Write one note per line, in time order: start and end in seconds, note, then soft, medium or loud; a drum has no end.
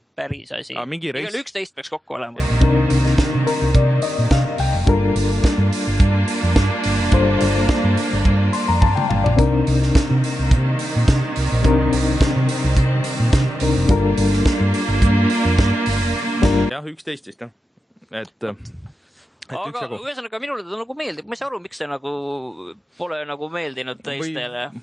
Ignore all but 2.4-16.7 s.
2.40 2.57 C3 medium
2.40 4.84 C3 medium
2.40 4.84 D#3 medium
2.40 4.84 G3 medium
2.40 4.83 A#3 medium
2.40 2.57 C4 medium
2.40 2.58 D4 medium
2.40 2.58 D#4 medium
2.40 2.58 A#4 medium
2.50 2.62 A#1 medium
2.61 2.84 C2 loud
2.61 4.83 C3 medium
2.61 4.83 C4 medium
2.61 4.84 D4 medium
2.61 4.84 D#4 medium
2.61 3.45 A#4 medium
2.61 kick loud
2.61 closed hi-hat medium
2.90 3.13 C2 medium
2.90 open hi-hat medium
3.06 snare soft
3.18 kick loud
3.18 snare loud
3.18 closed hi-hat medium
3.35 3.45 C3 medium
3.47 3.73 A#4 medium
3.47 open hi-hat medium
3.62 3.72 C2 medium
3.75 3.97 C3 medium
3.75 4.01 D5 medium
3.75 kick loud
3.75 closed hi-hat medium
4.02 4.29 D#5 medium
4.02 open hi-hat medium
4.18 4.29 A#2 medium
4.31 4.43 C3 loud
4.31 4.57 F5 medium
4.31 kick loud
4.31 snare loud
4.31 closed hi-hat medium
4.58 4.71 C2 medium
4.58 4.86 G5 medium
4.58 open hi-hat medium
4.74 4.85 F1 medium
4.86 5.10 G1 medium
4.86 7.08 G3 medium
4.86 9.35 G3 medium
4.86 9.35 A#3 medium
4.86 7.09 D4 medium
4.86 9.35 D4 medium
4.86 7.09 F4 medium
4.86 9.35 F4 medium
4.86 7.09 A4 medium
4.86 7.10 A#4 medium
4.86 kick loud
4.86 closed hi-hat medium
5.15 5.38 G1 loud
5.15 open hi-hat medium
5.44 muted fingered electric bass stroke soft
5.44 kick loud
5.44 snare loud
5.44 closed hi-hat medium
5.58 5.69 G2 medium
5.72 open hi-hat medium
5.87 5.98 G1 medium
6.00 6.23 G2 loud
6.00 kick loud
6.00 closed hi-hat medium
6.28 open hi-hat medium
6.43 6.54 F2 medium
6.56 6.68 G2 medium
6.56 kick loud
6.56 snare loud
6.56 closed hi-hat medium
6.83 7.00 G1 medium
6.83 open hi-hat medium
7.00 7.11 F1 loud
7.11 7.35 G1 loud
7.11 9.34 G3 medium
7.11 9.34 D4 medium
7.11 9.35 F4 medium
7.11 9.35 A4 medium
7.11 9.35 C5 medium
7.11 kick loud
7.11 closed hi-hat medium
7.40 7.64 G1 medium
7.40 open hi-hat medium
7.69 kick loud
7.69 snare loud
7.69 closed hi-hat medium
7.84 7.95 G2 medium
7.97 open hi-hat medium
8.13 8.23 G1 medium
8.25 8.48 G2 medium
8.25 kick loud
8.25 closed hi-hat medium
8.53 8.68 C6 medium
8.53 open hi-hat medium
8.68 8.82 F2 medium
8.68 8.81 A#5 medium
8.82 8.94 G2 medium
8.82 8.96 A5 medium
8.82 kick loud
8.82 high tom medium
8.96 9.09 G5 medium
8.96 mid tom medium
9.09 9.22 G1 medium
9.09 9.24 F5 medium
9.09 mid tom medium
9.24 9.39 A#1 medium
9.24 9.52 D5 medium
9.24 floor tom medium
9.36 9.61 C2 medium
9.36 11.59 C3 medium
9.36 13.86 C3 medium
9.36 13.86 D#3 medium
9.36 16.70 G3 medium
9.36 11.62 A#3 medium
9.36 11.59 C4 medium
9.36 11.60 D4 medium
9.36 11.60 D#4 medium
9.36 11.60 A#4 medium
9.36 kick loud
9.36 closed hi-hat medium
9.67 9.90 C2 loud
9.67 open hi-hat medium
9.82 snare soft
9.95 kick loud
9.95 snare medium
9.95 closed hi-hat medium
10.10 10.21 C3 medium
10.24 open hi-hat medium
10.39 10.53 C2 medium
10.51 10.74 C3 loud
10.51 kick loud
10.51 closed hi-hat medium
10.79 open hi-hat medium
10.96 11.06 A#2 medium
11.08 11.20 C3 medium
11.08 kick loud
11.08 snare loud
11.08 closed hi-hat medium
11.36 11.49 C2 medium
11.36 open hi-hat medium
11.52 11.65 A#1 medium
11.63 11.87 C2 medium
11.63 13.57 C3 medium
11.63 13.57 C4 medium
11.63 13.88 C4 medium
11.63 13.58 D4 medium
11.63 13.58 D#4 medium
11.63 13.58 A#4 medium
11.63 kick loud
11.63 closed hi-hat medium
11.92 12.15 C2 medium
11.92 open hi-hat medium
12.21 kick loud
12.21 snare loud
12.21 closed hi-hat medium
12.36 12.46 C3 medium
12.48 open hi-hat medium
12.64 12.75 C2 medium
12.77 12.99 C3 loud
12.77 kick loud
12.77 closed hi-hat medium
13.04 open hi-hat medium
13.20 13.30 A#2 medium
13.33 13.45 C3 loud
13.33 kick loud
13.33 snare loud
13.33 closed hi-hat medium
13.60 13.73 C2 medium
13.60 13.90 C3 medium
13.60 13.90 C4 soft
13.60 13.88 D4 soft
13.60 13.90 D#4 soft
13.60 13.90 A#4 medium
13.60 open hi-hat medium
13.76 13.87 F1 medium
13.88 14.12 G1 loud
13.88 16.10 G3 medium
13.88 16.70 A#3 loud
13.88 16.70 D4 medium
13.88 16.11 D4 medium
13.88 16.70 F4 medium
13.88 16.11 F4 medium
13.88 16.11 A4 medium
13.88 16.12 A#4 medium
13.88 kick loud
13.88 closed hi-hat medium
14.17 14.40 G1 loud
14.17 open hi-hat medium
14.33 snare soft
14.46 kick loud
14.46 snare loud
14.46 closed hi-hat medium
14.60 14.71 G2 loud
14.74 open hi-hat medium
14.88 14.99 G1 medium
15.02 15.25 G2 loud
15.02 kick loud
15.02 closed hi-hat medium
15.30 open hi-hat medium
15.45 15.56 F2 medium
15.59 15.71 G2 medium
15.59 kick loud
15.59 snare loud
15.59 closed hi-hat medium
15.86 16.02 G1 medium
15.86 open hi-hat medium
16.02 16.12 F1 loud
16.42 16.63 G1 medium
16.42 16.62 G3 medium
16.42 16.62 D4 loud
16.42 16.63 F4 medium
16.42 16.64 A#4 medium
16.42 kick loud
16.42 snare loud
16.42 crash medium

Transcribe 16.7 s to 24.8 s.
jah, üksteist vist jah, et, et aga ühesõnaga minule ta nagu meeldib, ma ei saa aru, miks see nagu pole nagu meeldinud teistele.